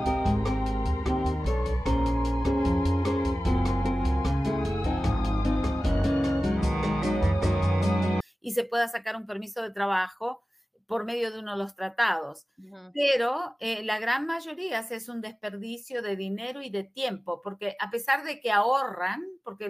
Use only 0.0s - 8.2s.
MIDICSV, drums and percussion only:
0, 0, Header, 1, 2, 480
1, 0, Start_track
1, 0, Tempo, 398671
1, 306, Time_signature, 4, 2, 24, 8
1, 9881, End_track
2, 0, Start_track
2, 0, Title_t, "Drums"
2, 62, Note_on_c, 9, 36, 48
2, 64, Note_on_c, 9, 42, 44
2, 183, Note_off_c, 9, 36, 0
2, 184, Note_off_c, 9, 42, 0
2, 305, Note_on_c, 9, 36, 55
2, 307, Note_on_c, 9, 42, 54
2, 425, Note_off_c, 9, 36, 0
2, 428, Note_off_c, 9, 42, 0
2, 545, Note_on_c, 9, 37, 62
2, 545, Note_on_c, 9, 42, 45
2, 665, Note_off_c, 9, 37, 0
2, 665, Note_off_c, 9, 42, 0
2, 794, Note_on_c, 9, 42, 39
2, 914, Note_off_c, 9, 42, 0
2, 1027, Note_on_c, 9, 42, 40
2, 1028, Note_on_c, 9, 36, 56
2, 1148, Note_off_c, 9, 42, 0
2, 1149, Note_off_c, 9, 36, 0
2, 1271, Note_on_c, 9, 36, 56
2, 1274, Note_on_c, 9, 37, 59
2, 1274, Note_on_c, 9, 42, 49
2, 1391, Note_off_c, 9, 36, 0
2, 1395, Note_off_c, 9, 37, 0
2, 1395, Note_off_c, 9, 42, 0
2, 1515, Note_on_c, 9, 42, 42
2, 1636, Note_off_c, 9, 42, 0
2, 1755, Note_on_c, 9, 42, 44
2, 1876, Note_off_c, 9, 42, 0
2, 1991, Note_on_c, 9, 36, 47
2, 1991, Note_on_c, 9, 42, 40
2, 2112, Note_off_c, 9, 36, 0
2, 2112, Note_off_c, 9, 42, 0
2, 2232, Note_on_c, 9, 36, 58
2, 2235, Note_on_c, 9, 37, 62
2, 2235, Note_on_c, 9, 42, 57
2, 2352, Note_off_c, 9, 36, 0
2, 2355, Note_off_c, 9, 37, 0
2, 2355, Note_off_c, 9, 42, 0
2, 2474, Note_on_c, 9, 42, 44
2, 2595, Note_off_c, 9, 42, 0
2, 2704, Note_on_c, 9, 42, 46
2, 2824, Note_off_c, 9, 42, 0
2, 2950, Note_on_c, 9, 37, 56
2, 2950, Note_on_c, 9, 42, 41
2, 2952, Note_on_c, 9, 36, 58
2, 3070, Note_off_c, 9, 37, 0
2, 3070, Note_off_c, 9, 42, 0
2, 3072, Note_off_c, 9, 36, 0
2, 3189, Note_on_c, 9, 42, 57
2, 3193, Note_on_c, 9, 36, 58
2, 3310, Note_off_c, 9, 42, 0
2, 3313, Note_off_c, 9, 36, 0
2, 3435, Note_on_c, 9, 42, 49
2, 3555, Note_off_c, 9, 42, 0
2, 3675, Note_on_c, 9, 37, 59
2, 3675, Note_on_c, 9, 42, 44
2, 3795, Note_off_c, 9, 37, 0
2, 3795, Note_off_c, 9, 42, 0
2, 3912, Note_on_c, 9, 42, 42
2, 3913, Note_on_c, 9, 36, 49
2, 4033, Note_off_c, 9, 42, 0
2, 4034, Note_off_c, 9, 36, 0
2, 4151, Note_on_c, 9, 42, 58
2, 4154, Note_on_c, 9, 36, 61
2, 4272, Note_off_c, 9, 42, 0
2, 4275, Note_off_c, 9, 36, 0
2, 4396, Note_on_c, 9, 37, 62
2, 4396, Note_on_c, 9, 42, 48
2, 4517, Note_off_c, 9, 37, 0
2, 4517, Note_off_c, 9, 42, 0
2, 4636, Note_on_c, 9, 42, 44
2, 4756, Note_off_c, 9, 42, 0
2, 4872, Note_on_c, 9, 36, 53
2, 4874, Note_on_c, 9, 42, 42
2, 4992, Note_off_c, 9, 36, 0
2, 4994, Note_off_c, 9, 42, 0
2, 5112, Note_on_c, 9, 37, 60
2, 5112, Note_on_c, 9, 42, 53
2, 5113, Note_on_c, 9, 36, 57
2, 5232, Note_off_c, 9, 37, 0
2, 5232, Note_off_c, 9, 42, 0
2, 5233, Note_off_c, 9, 36, 0
2, 5349, Note_on_c, 9, 42, 41
2, 5470, Note_off_c, 9, 42, 0
2, 5593, Note_on_c, 9, 42, 43
2, 5713, Note_off_c, 9, 42, 0
2, 5825, Note_on_c, 9, 42, 38
2, 5828, Note_on_c, 9, 36, 53
2, 5945, Note_off_c, 9, 42, 0
2, 5949, Note_off_c, 9, 36, 0
2, 6066, Note_on_c, 9, 37, 57
2, 6066, Note_on_c, 9, 42, 55
2, 6069, Note_on_c, 9, 36, 60
2, 6187, Note_off_c, 9, 37, 0
2, 6187, Note_off_c, 9, 42, 0
2, 6190, Note_off_c, 9, 36, 0
2, 6313, Note_on_c, 9, 42, 44
2, 6433, Note_off_c, 9, 42, 0
2, 6556, Note_on_c, 9, 42, 42
2, 6677, Note_off_c, 9, 42, 0
2, 6787, Note_on_c, 9, 37, 62
2, 6787, Note_on_c, 9, 42, 42
2, 6788, Note_on_c, 9, 36, 55
2, 6907, Note_off_c, 9, 37, 0
2, 6907, Note_off_c, 9, 42, 0
2, 6909, Note_off_c, 9, 36, 0
2, 7029, Note_on_c, 9, 36, 57
2, 7034, Note_on_c, 9, 42, 59
2, 7149, Note_off_c, 9, 36, 0
2, 7155, Note_off_c, 9, 42, 0
2, 7271, Note_on_c, 9, 42, 43
2, 7391, Note_off_c, 9, 42, 0
2, 7512, Note_on_c, 9, 37, 59
2, 7512, Note_on_c, 9, 42, 47
2, 7633, Note_off_c, 9, 37, 0
2, 7633, Note_off_c, 9, 42, 0
2, 7744, Note_on_c, 9, 36, 51
2, 7748, Note_on_c, 9, 42, 43
2, 7865, Note_off_c, 9, 36, 0
2, 7869, Note_off_c, 9, 42, 0
2, 7980, Note_on_c, 9, 42, 44
2, 7981, Note_on_c, 9, 36, 64
2, 7981, Note_on_c, 9, 82, 66
2, 8100, Note_off_c, 9, 42, 0
2, 8101, Note_off_c, 9, 36, 0
2, 8102, Note_off_c, 9, 82, 0
2, 8222, Note_on_c, 9, 37, 63
2, 8222, Note_on_c, 9, 42, 28
2, 8223, Note_on_c, 9, 82, 24
2, 8342, Note_off_c, 9, 37, 0
2, 8342, Note_off_c, 9, 42, 0
2, 8344, Note_off_c, 9, 82, 0
2, 8464, Note_on_c, 9, 42, 43
2, 8467, Note_on_c, 9, 82, 64
2, 8585, Note_off_c, 9, 42, 0
2, 8587, Note_off_c, 9, 82, 0
2, 8696, Note_on_c, 9, 42, 28
2, 8699, Note_on_c, 9, 36, 58
2, 8707, Note_on_c, 9, 82, 28
2, 8816, Note_off_c, 9, 42, 0
2, 8819, Note_off_c, 9, 36, 0
2, 8828, Note_off_c, 9, 82, 0
2, 8938, Note_on_c, 9, 37, 59
2, 8938, Note_on_c, 9, 42, 40
2, 8939, Note_on_c, 9, 36, 59
2, 8943, Note_on_c, 9, 82, 66
2, 9058, Note_off_c, 9, 37, 0
2, 9058, Note_off_c, 9, 42, 0
2, 9059, Note_off_c, 9, 36, 0
2, 9064, Note_off_c, 9, 82, 0
2, 9175, Note_on_c, 9, 42, 27
2, 9182, Note_on_c, 9, 82, 28
2, 9295, Note_off_c, 9, 42, 0
2, 9303, Note_off_c, 9, 82, 0
2, 9419, Note_on_c, 9, 42, 44
2, 9424, Note_on_c, 9, 82, 67
2, 9539, Note_off_c, 9, 42, 0
2, 9544, Note_off_c, 9, 82, 0
2, 9654, Note_on_c, 9, 42, 24
2, 9660, Note_on_c, 9, 82, 28
2, 9774, Note_off_c, 9, 42, 0
2, 9781, Note_off_c, 9, 82, 0
2, 9881, End_track
0, 0, End_of_file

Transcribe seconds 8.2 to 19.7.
y se pueda sacar un permiso de trabajo por medio de uno de los tratados. Pero eh, la gran mayoría es un desperdicio de dinero y de tiempo, porque a pesar de que ahorran, porque